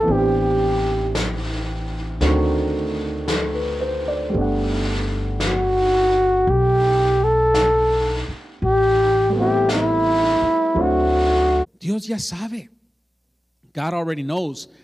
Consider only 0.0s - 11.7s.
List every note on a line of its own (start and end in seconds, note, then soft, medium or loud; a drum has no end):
0.00 2.19 E3 soft
0.00 0.13 A4 medium
0.05 2.17 A1 medium
0.05 2.20 B3 soft
0.05 2.20 C4 soft
0.05 brush sweep soft
0.10 2.21 D4 soft
0.10 1.17 G4 medium
0.10 2.24 G4 soft
1.15 brush sweep soft
1.15 snare soft
1.15 hi-hat pedal medium
2.21 4.30 D2 medium
2.21 4.34 D#3 soft
2.21 4.31 A3 soft
2.21 4.34 C4 soft
2.21 4.34 D4 soft
2.21 4.34 F#4 medium
2.21 brush sweep soft
2.21 snare soft
3.27 3.78 A4 soft
3.27 brush sweep soft
3.27 snare soft
3.27 hi-hat pedal soft
3.54 4.00 B4 soft
3.80 4.13 C5 soft
4.08 4.45 D5 soft
4.29 8.59 G3 soft
4.29 8.61 A3 soft
4.34 6.43 G1 medium
4.34 8.62 B3 soft
4.34 8.63 D4 soft
4.34 brush sweep soft
4.41 8.65 F#5 soft
5.40 brush sweep soft
5.40 snare soft
5.40 hi-hat pedal soft
5.46 6.51 F#4 medium
6.47 8.23 B1 medium
6.47 7.25 G4 medium
6.47 brush sweep soft
7.24 8.29 A4 medium
7.54 brush sweep soft
7.54 snare soft
7.54 hi-hat pedal soft
8.28 muted upright bass stroke soft
8.61 10.38 A1 medium
8.61 9.32 G4 medium
8.61 brush sweep soft
9.30 10.74 G3 soft
9.30 10.74 A3 soft
9.35 10.76 B3 soft
9.35 10.75 C4 soft
9.39 10.78 E4 medium
9.39 9.69 G4 medium
9.69 10.83 E4 medium
9.69 brush sweep soft
9.69 snare soft
9.69 hi-hat pedal soft
10.42 muted upright bass stroke soft
10.74 11.66 D2 medium
10.74 11.66 F#3 soft
10.74 11.66 A3 soft
10.74 11.66 C4 soft
10.74 11.66 D4 soft
10.74 brush sweep soft
10.79 11.66 E4 medium
10.79 11.66 F#4 medium